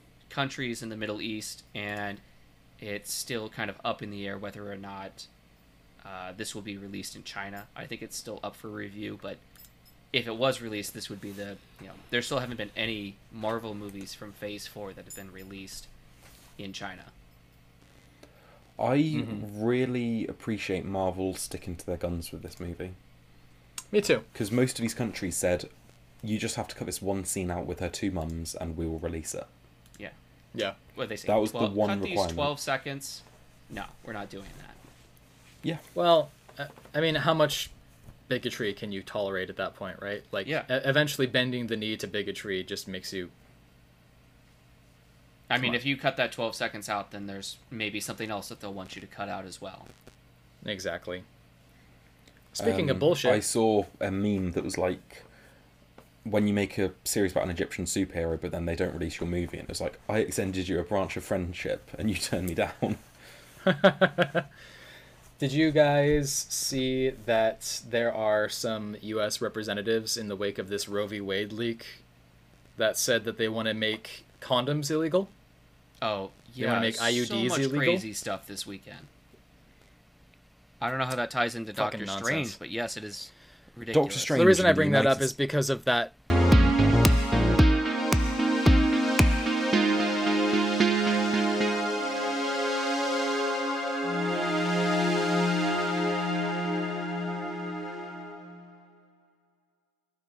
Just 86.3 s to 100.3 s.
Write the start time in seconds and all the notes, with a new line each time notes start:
Already playing: F2 G#3 A#3 C#4 G#4 A#4 F5
86.52 G#3 A#3 C#4, kick
86.78 G#1 G#3 A#3 C#4
86.93 A#1
87.05 G#3 A#3 C#4, finger snap, kick
87.32 A#1 G#3 A#3 D#4
87.59 A#3 C4 D#4 C5 G5, kick
87.85 A#3 C4 D#4
88.12 A#3 C4 D#4, finger snap, kick
88.39 A#3 C4 D#4
88.66 A#3 C4 D#4, kick
88.92 A#3 C4 D#4
89.19 A#3 C4 D#4, finger snap, kick
89.46 A#3 C4 D#4
89.73 G#3 D#4 F4 G#4 F5
90.00 G#3 D#4 F4
90.26 G#3 D#4 F4
90.53 G#3 D#4 F4
90.80 G#3 D#4 F4
91.07 G#3 D#4 F4
91.33 G#3 D#4 F4
91.60 G#3 D#4 G#4
91.87 C#4 G#4 C5
94.02 F3 D#4 G#4 F5